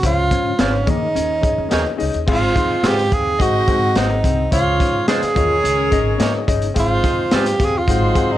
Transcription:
0.03 C#2 C#3 C#4 F4 C5 F5, kick, closed hi-hat
0.31 G#2 C#4 C5 F5, kick, closed hi-hat
0.58 G#1 C4 C#4 F4 G#4 C5 F5, snare, closed hi-hat
0.86 D#3 A#3 C#4 G#4 D#5, kick, closed hi-hat
0.90 D#4
1.15 D#2 C#4, closed hi-hat
1.41 C#4 G#4 D#5, muted upright bass stroke, kick, closed hi-hat
1.58 F2
1.69 D#2 A#3 C#4 D#4 G#4 D#5, snare, closed hi-hat
1.73 C#5
1.97 C#2 C#4 D#4 G#4 D#5, open hi-hat
2.14 D#2, closed hi-hat
2.27 G#1 G#2 C4 F4 G#4 C5 F5, kick, crash
2.31 F4
2.54 D#2 C4 D#4 G#4 F5, kick, closed hi-hat
2.83 G#2 C4 F4 G#4 C5 F5, snare, closed hi-hat
2.87 G4
2.98 snare
3.11 D#2 C4 G4 G#4 F5, kick, closed hi-hat
3.39 G#1 G#2 C4 D#4 F#4 G#4 C5 D#5 F#5, kick, closed hi-hat
3.68 G#2 C4 G#4 F#5, kick, closed hi-hat
3.96 G#1 G#3 A#3 C4 D#4 F#4 G#4 C5 F#5, snare, closed hi-hat
4.23 C2 C4 G#4 F#5, kick, closed hi-hat
4.51 C#2 C#3 C#4 F4 G#4 C5 C#5 F5, kick, closed hi-hat
4.78 G#2 C#4 C5 F5, kick, closed hi-hat
5.07 G#3 C#4 D#4 F4 G#4 C5 F5, snare, closed hi-hat
5.22 muted upright bass stroke, snare, closed hi-hat
5.35 D#2 D#3 C#4 F4 G#4 A#4 C#5 D#5, kick, closed hi-hat
5.63 C#2 C#4, closed hi-hat
5.91 G#1 C#4 G#4 D#5, kick, closed hi-hat
6.18 G#2 A#3 C#4 D#4 G#4 D#5, snare, closed hi-hat
6.23 C#5
6.47 G1 C#4 D#4 G#4 D#5, kick, closed hi-hat
6.62 closed hi-hat
6.74 G#1 G#2 C4 F4 G#4 C5 F5, kick, closed hi-hat
6.80 F4
7.03 D#2 C4 D#4 G#4 F5, kick, closed hi-hat
7.31 G#2 C4 F4 G4 G#4 C5 F5, snare, closed hi-hat
7.46 snare, closed hi-hat
7.60 D#2 C4 G4 G#4 F5, kick, snare, closed hi-hat
7.64 G#4
7.78 F4
7.87 G#1 G#2 F#3 C4 D#4 G#4 C5 F#5, kick, closed hi-hat
8.15 G#2 C4 G#4 F#5, kick, closed hi-hat
8.32 D#4

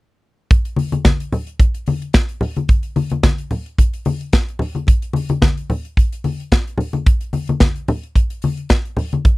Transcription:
0.51 kick, closed hi-hat
0.65 closed hi-hat
0.76 open hi-hat, muted conga, high conga
0.92 closed hi-hat, high conga
1.05 kick, snare, closed hi-hat, muted conga, high conga
1.20 closed hi-hat
1.32 open hi-hat, low conga
1.47 closed hi-hat
1.60 kick, closed hi-hat, muted conga
1.75 closed hi-hat
1.86 open hi-hat, muted conga, high conga
2.02 closed hi-hat
2.13 kick, snare, closed hi-hat, muted conga
2.29 closed hi-hat
2.41 open hi-hat, low conga
2.56 closed hi-hat, high conga
2.69 kick, closed hi-hat
2.83 closed hi-hat
2.96 open hi-hat, high conga
3.10 closed hi-hat, high conga
3.23 kick, snare, closed hi-hat, high conga
3.38 closed hi-hat
3.51 open hi-hat, muted conga, low conga
3.66 closed hi-hat
3.78 kick, closed hi-hat, muted conga
3.93 closed hi-hat
4.05 open hi-hat, muted conga, high conga
4.21 closed hi-hat
4.33 kick, snare, closed hi-hat, muted conga
4.48 closed hi-hat
4.59 open hi-hat, muted conga, low conga
4.75 closed hi-hat, high conga
4.87 kick, closed hi-hat, muted conga
5.02 closed hi-hat
5.13 open hi-hat, muted conga, high conga
5.29 closed hi-hat, high conga
5.42 kick, snare, closed hi-hat, muted conga, high conga
5.57 closed hi-hat
5.70 open hi-hat, muted conga, low conga
5.85 closed hi-hat
5.97 kick, closed hi-hat
6.12 closed hi-hat
6.24 open hi-hat, high conga
6.40 closed hi-hat
6.52 kick, snare, closed hi-hat, muted conga
6.67 closed hi-hat
6.78 open hi-hat, low conga
6.93 closed hi-hat, high conga
7.06 kick, closed hi-hat, muted conga
7.21 closed hi-hat
7.33 open hi-hat, muted conga, high conga
7.47 closed hi-hat, high conga
7.60 kick, snare, closed hi-hat, high conga
7.75 closed hi-hat
7.88 open hi-hat, muted conga, low conga
8.03 closed hi-hat
8.15 kick, closed hi-hat
8.30 closed hi-hat
8.42 open hi-hat, high conga
8.57 closed hi-hat
8.69 kick, snare, closed hi-hat, muted conga
8.85 closed hi-hat
8.97 open hi-hat, low conga
9.12 closed hi-hat, high conga
9.25 kick, closed hi-hat, muted conga

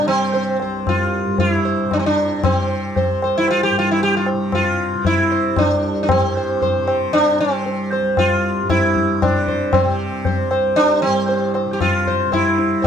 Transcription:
Already playing: C2 G2
0.00 C3
0.07 C4, tabla na
0.34 C5, tabla tin
0.60 C2 C5, tabla na
0.87 F4, tabla na, tabla ge
1.25 G2
1.38 F4, tabla tin, tabla ge
1.52 E4
1.65 C5
1.85 C3
1.91 D4, tabla na, tabla ge
1.99 C4
2.06 D4
2.44 C3 C4, tabla na, tabla ge
2.96 C5, tabla tin, tabla ge
3.08 C2
3.22 C5, tabla na
3.38 E4
3.48 F4, tabla na
3.63 G4
3.70 G2
3.79 F4
3.91 E4
4.01 G4, tabla tin
4.17 F4
4.26 tabla na
4.33 C3
4.52 F4, tabla na, tabla ge
4.94 C3
5.05 E4, tabla tin, tabla ge
5.31 C5
5.56 C2 D4, tabla na, tabla ge
6.03 D4
6.09 C4, tabla na, tabla ge
6.17 G2
6.37 C5
6.62 C5, tabla tin, tabla ge
6.78 C3
6.87 C5, tabla na
7.13 D4, tabla na
7.39 C3 C4
7.66 tabla tin
7.92 C5, tabla na
8.01 C2
8.17 F4, tabla na, tabla ge
8.63 G2
8.70 E4, tabla na, tabla ge
8.96 tabla ge
9.22 C3 D4, tabla na, tabla ge
9.48 C5, tabla ge
9.73 C4, tabla na, tabla ge
9.85 C3
10.25 C5, tabla tin, tabla ge
10.47 C2 C5, tabla na
10.76 D4, tabla na
11.02 C4
11.07 G2
11.28 C5, tabla tin
11.54 C5, tabla na
11.66 C3
11.73 G4
11.81 F4, tabla na, tabla ge
12.07 C5, tabla ge
12.27 C3
12.32 E4 C5, tabla na, tabla ge
12.58 tabla te
12.82 C5

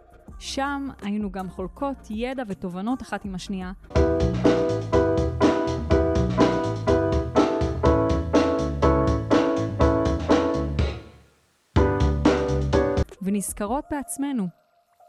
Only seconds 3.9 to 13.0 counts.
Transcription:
3.95 E2 B3 E4 G4 B4, kick, closed hi-hat
4.20 B1, kick, closed hi-hat
4.33 snare
4.44 B3 E4 G4 B4, snare, closed hi-hat
4.57 closed hi-hat
4.69 A1, closed hi-hat
4.81 closed hi-hat
4.92 G1 B3 E4 G4 B4, kick, closed hi-hat
5.17 E1, kick, closed hi-hat
5.40 B3 E4 G4 B4, snare, closed hi-hat
5.66 E1, closed hi-hat
5.78 D#2
5.90 E2 B3 E4 G4 B4, kick, closed hi-hat
6.15 B1, kick, closed hi-hat
6.29 snare
6.37 B3 E4 G4 B4, snare, closed hi-hat
6.52 closed hi-hat
6.64 A1, closed hi-hat
6.76 closed hi-hat
6.87 G1 B3 E4 G4 B4, kick, closed hi-hat
7.12 E1, kick, closed hi-hat
7.35 B3 E4 G4 A4, snare, closed hi-hat
7.61 E1, kick, closed hi-hat
7.74 E1
7.83 A1 C#4 E4 A4 B4, kick, closed hi-hat
8.09 E2, kick, closed hi-hat
8.33 C#4 E4 A4 B4, snare, closed hi-hat
8.59 D2, closed hi-hat
8.82 C#2 C#4 E4 A4 B4, kick, closed hi-hat
9.07 A1, kick, closed hi-hat
9.30 C#4 E4 A4 B4, snare, closed hi-hat
9.56 A1, closed hi-hat
9.69 G#1
9.79 A1 C#4 E4 A4 B4, kick, closed hi-hat
10.05 E2, kick, closed hi-hat
10.19 snare
10.29 C#4 E4 A4 B4, snare, closed hi-hat
10.54 D2, closed hi-hat
10.79 kick, crash
11.76 G1 B3 D4 G4 B4, kick, closed hi-hat
12.00 D2, kick, closed hi-hat
12.25 B3 D4 G4 B4, snare, closed hi-hat
12.37 closed hi-hat
12.48 C#2, closed hi-hat
12.61 closed hi-hat
12.73 B3 D4 G4 C#5, kick, closed hi-hat
12.85 muted fingered electric bass stroke
12.97 B1, kick, closed hi-hat

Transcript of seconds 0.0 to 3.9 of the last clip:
שם היינו גם חולקות ידע ותובנות אחת עם השנייה,